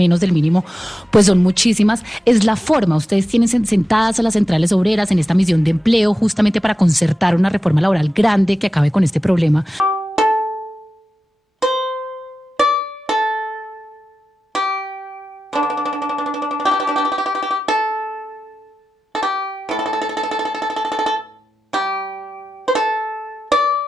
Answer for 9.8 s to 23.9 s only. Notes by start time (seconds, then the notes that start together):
Already playing: C3 G4
10.18 A4
11.62 C5
12.59 D5
13.09 A4
14.55 G4
15.53 D3 D4
15.63 D4
15.70 D4
15.77 D4
15.85 D4
15.93 D4
16.02 D4
16.09 D4
16.18 D4
16.26 D4
16.34 D4
16.42 D4
16.51 D4
16.60 D4
16.65 D4 G4
16.71 D4 G4
16.80 D4 G4
16.87 D4 G4
16.96 D4 G4
17.05 G4
17.12 G4
17.18 G4
17.26 G4
17.35 G4
17.42 G4
17.51 G4
17.68 A4
19.15 A4
19.23 G4
19.69 A2 A4
19.79 A4
19.86 A4
19.93 A4
20.02 A4
20.09 A4
20.17 A4
20.23 A4
20.31 A4
20.39 A4
20.45 A4
20.55 A4
20.62 A4
20.70 A4
20.76 A4
20.85 A4
20.92 A4
20.99 A4
21.06 A4
21.73 G3 G4
22.68 C5
22.75 A4
23.52 D5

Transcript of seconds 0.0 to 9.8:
menos del mínimo, pues son muchísimas, es la forma. Ustedes tienen sentadas a las centrales obreras en esta misión de empleo justamente para concertar una reforma laboral grande que acabe con este problema,